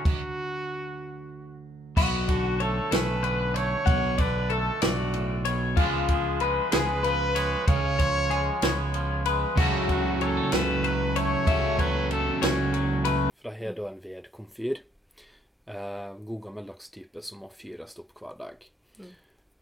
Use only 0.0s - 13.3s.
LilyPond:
<<
  \new Staff \with { instrumentName = "Clean electric guitar" } { \time 6/8 \key b \minor \tempo 4. = 63 r2. | fis'4 cis''8 a'8 b'8 cis''8 | fis''8 d''8 a'8 d''4 cis''8 | eis'4 b'8 gis'8 b'8 cis''8 |
eis''8 cis''8 gis'8 cis''4 b'8 | fis'4 cis''8 a'8 b'8 cis''8 | e''8 cis''8 a'8 cis''4 b'8 | }
  \new Staff \with { instrumentName = "Trumpet" } { \time 6/8 \key b \minor fis'2~ fis'8 r8 | r8 fis'8 a'8 b'4 cis''8~ | cis''8 b'8 a'8 fis'4 r8 | r8 gis'8 b'8 b'4. |
cis''2 r4 | r8 fis'8 a'8 b'4 cis''8~ | cis''8 b'8 a'8 fis'4 r8 | }
  \new Staff \with { instrumentName = "Overdriven electric guitar" } { \time 6/8 \key b \minor r2. | r2. | r2. | r2. |
r2. | <cis fis cis' fis' a'>2. | <cis fis cis' fis' a'>2. | }
  \new Staff \with { instrumentName = "Clean electric guitar" } { \clef bass \time 6/8 \key b \minor << { fis2. | r4 a8 cis'4 a8 | r4 a2 | <eis gis b d'>4 gis8 b4 gis8 |
r4 gis8 b4 gis8 | <fis a cis' e'>4 fis16 a16 cis'4 a8 | r4 a8 cis'4 a8 | } \\ { d,2. | b,8 d4. d4 | b,8 d4 g,8 a,8 b,8 | cis8 eis4. eis4 |
cis8 eis4. eis4 | cis8 fis4. fis4 | cis8 fis4. fis4 | } >> }
  \new Staff \with { instrumentName = "Fingered electric bass" } { \clef bass \time 6/8 \key b \minor r2. | b,,4. b,,4. | b,,4. b,,4. | cis,4. cis,4. |
cis,4. cis,4. | cis,4. cis,4. | cis,4. cis,4. | }
  \new DrumStaff \with { instrumentName = "Drums" } \drummode { \time 6/8 <cymc bd>4. r4. | <cymc bd>8 <bd cymr>8 cymr8 <cymr sn>8 cymr8 cymr8 | <bd cymr>8 <bd cymr>8 cymr8 <cymr sn>8 cymr8 cymr8 | <cymc bd>8 <bd cymr>8 cymr8 <cymr sn>8 cymr8 cymr8 |
<bd cymr>8 <bd cymr>8 cymr8 <cymr sn>8 cymr8 cymr8 | <cymc bd>8 <bd cymr>8 cymr8 <cymr sn>8 cymr8 cymr8 | <bd cymr>8 <bd cymr>8 cymr8 <cymr sn>8 cymr8 cymr8 | }
>>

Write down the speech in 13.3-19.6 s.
For de har da en vedkomfyr. Eh, god gammeldags type som må fyres opp hver dag. Mm.